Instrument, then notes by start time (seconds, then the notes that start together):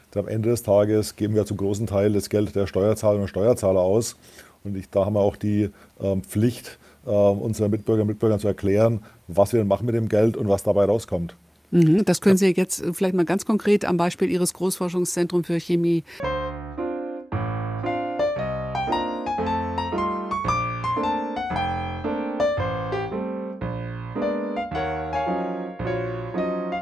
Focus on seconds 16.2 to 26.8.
grand piano
16.23 D2 C5
16.77 C4 D4 F4
17.32 A1 A2
17.83 C4 D4 F4 F5
18.19 D5
18.36 C2 D#5
18.75 G5
18.87 A#3 C4 D4 D#4 F4
18.92 A#5
19.26 G#5
19.38 F2 A3
19.43 G#5 A5
19.78 A#5
19.92 G3 A3 D#4 F4
19.98 C6
20.31 C#6
20.44 A#1
20.48 D6
20.84 C6
20.96 A3 A#3 C4 D4
21.03 A5
21.36 F#5
21.50 F1
21.56 G5
22.04 A3 A#3 C4 D4
22.40 D5
22.57 A1 C5
22.92 G4
23.11 G3 A3 C4
23.61 A#1
24.15 G#3 A#3 B3 D4
24.22 D5
24.56 F5
24.71 D#2 F#5
24.76 A#4 C#5
25.13 C#5 F5 G#5
25.26 F3 F#3 C#4 D#4
25.79 A#1
25.85 F4 F#4 C#5
26.34 F3 F#3 C#4 D#4
26.38 D#5
26.72 F5